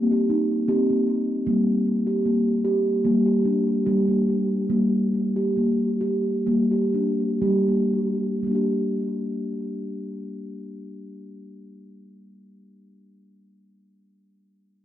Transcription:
Already playing: A#3 C4
0.12 G4
0.30 D#4
0.68 C4 G4
0.90 A#3
1.47 G3 A#3
2.07 G4
2.25 A#3
2.65 G4
3.04 G3 A#3
3.26 G4
3.45 D4
3.86 G3 G4
4.08 A#3
4.70 G3 A#3
5.36 G4
5.57 A#3
6.01 G4
6.47 G3 A#3
6.71 G4
6.94 D4
7.42 G3 G4
7.68 A#3
8.43 G3
8.47 A#3 D4
8.55 G4

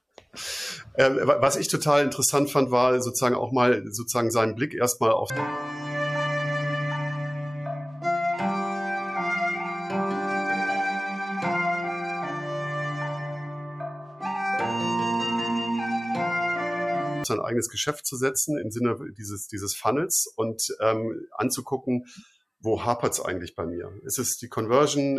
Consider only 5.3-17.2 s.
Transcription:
Already playing: C4 F4 G4 C5
5.36 D3 D4 D5, high woodblock
6.15 high woodblock
6.91 high woodblock
7.66 low woodblock
8.02 F3 F4 F5
8.33 A#5
8.39 G3 G4 G5, high woodblock
8.96 G4
9.08 G4 G5
9.15 F3 F4 F5, high woodblock
9.54 G4 G5
9.60 A#5
9.66 G5
9.90 G3 G4 G5, high woodblock
10.10 D4
10.30 G4
10.49 A#4
10.68 D5, low woodblock
11.37 G4 G5
11.42 F3 F4 F5, high woodblock
11.83 G4 G5
12.21 D3 D4 D5, high woodblock, low woodblock
13.01 high woodblock
13.80 low woodblock
14.20 G3 G4 G5
14.26 A#5
14.36 G5
14.53 C5
14.59 A#2 A#3 A#4 A#5, high woodblock
14.80 F3
14.99 A#3
15.20 C4
15.38 F4, high woodblock
15.79 G5
16.15 F3 F4 F5, high woodblock
16.55 D4 D5
16.86 F5
16.93 D3 D4 D5, low woodblock
17.02 D4
17.09 D4
17.18 D4

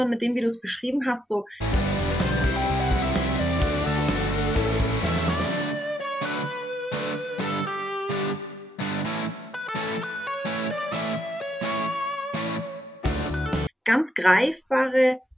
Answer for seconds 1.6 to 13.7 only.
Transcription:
Already playing: A1 A2 E3 A3 C#4 E4
1.71 G1 G2 D3 G3 B3 D4 G4 B4, kick, crash
1.76 D4
1.97 E1 G3 B3 D4, snare, crash
2.08 D4 G4 B4, snare
2.20 B1 D3 G3 B3 C5, snare, crash
2.24 D4
2.31 D4 G4 B4
2.43 C2 C3 G3 C4 E4 G4 C5, kick, crash
2.56 G5
2.66 C2 C3 G3 C4 E4, crash
2.80 F#5
2.91 C2 G3 C4 E4, kick, crash
3.02 E5
3.13 C2 C3 G3 C4 E4, snare, crash
3.39 E2 D5, crash
3.59 D2 D3 A3 D4 F#4 A4, kick, crash
3.84 D2 A3 D4 F#4 A4, crash
3.96 D4 F#4 B4
4.08 G1 D3 A3 D4 F#4, snare, crash
4.19 D4 F#4 A4
4.32 A3 D4 F#4, crash
4.54 A1 A2 E3 A3 C#4 E4 A4, kick, crash
4.78 A3 C#4 E4, kick, crash
5.02 E2 E3 A3 C#4 E4 E5, snare
5.16 snare
5.28 D5, snare
5.40 snare
5.50 D3 F#3 A3 D4
6.00 C#5
6.22 D3 F#3 A3 D4 B4
6.92 D3 F#3 A3 D4
7.38 G2 D3 G3 B3 D4 A4
7.67 G4
8.10 G2 D3 G3 B3 D4
8.79 G2 D3 G3 B3 D4
9.04 A2 E3 A3 C#4 E4
9.54 B4
9.69 A4
9.75 A2 E3 A3 C#4 E4
10.04 B4
10.27 C#5
10.45 A2 E3 A3 C#4 E4
10.71 D5
10.93 A2 E3 A3 C#4 E4 E5
11.41 C#5
11.63 A2 E3 A3 C#4 E4
12.34 A2 E3 A3 C#4 E4
13.03 D2 D3 F#3 D4 E4 F#4, kick, open hi-hat
13.07 A3 D4
13.29 D2, open hi-hat
13.34 B4
13.46 A4
13.53 D2, snare, open hi-hat

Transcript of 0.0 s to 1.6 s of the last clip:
man mit dem, wie du es beschrieben hast, so